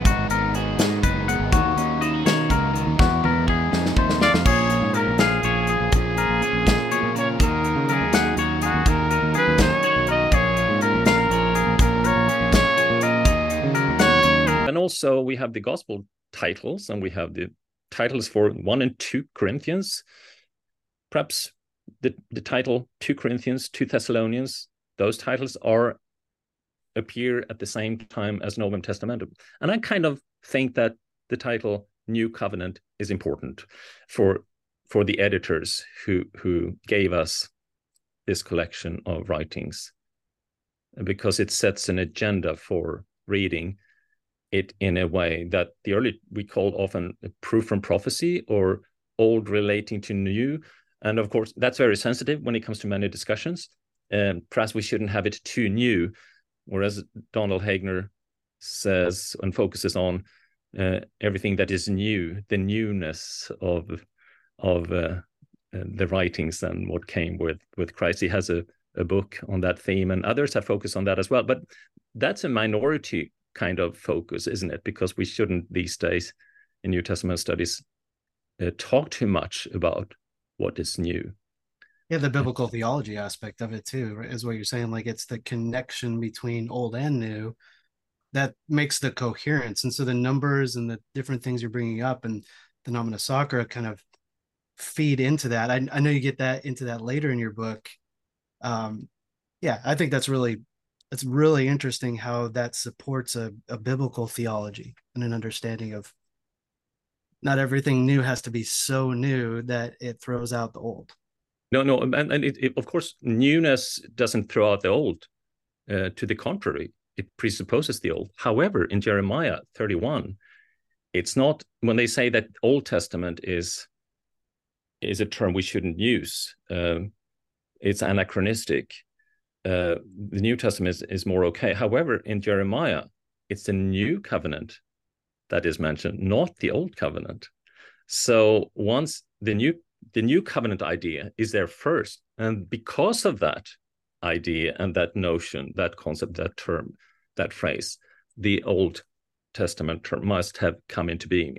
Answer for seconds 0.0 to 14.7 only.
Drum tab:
CC |------------|------------|------------|x-----------|
HH |x-x-x-x-x-x-|x-x-x-x-x-x-|------------|--x-x-x-x-x-|
SD |------o-----|------o-----|o-----oo-ooo|------o-----|
T1 |------------|------------|--o---------|------------|
BD |o-------o---|o-------o---|o---o---o---|o-----------|

CC |------------|------------|------------|------------|
HH |x-x-x-x-x-x-|x-x-x-x-x-x-|x-x-x-x-x-x-|x-x-x-x-x-x-|
SD |------o-----|------o-----|------o-----|------o-----|
T1 |------------|------------|------------|------------|
BD |o-----o-----|o-----------|o-----o-----|o-----------|

CC |------------|------------|
HH |x-x-x-x-x-x-|x-x-x-x-x-x-|
SD |------o-----|------o-----|
T1 |------------|------------|
BD |o-----o-----|o-----------|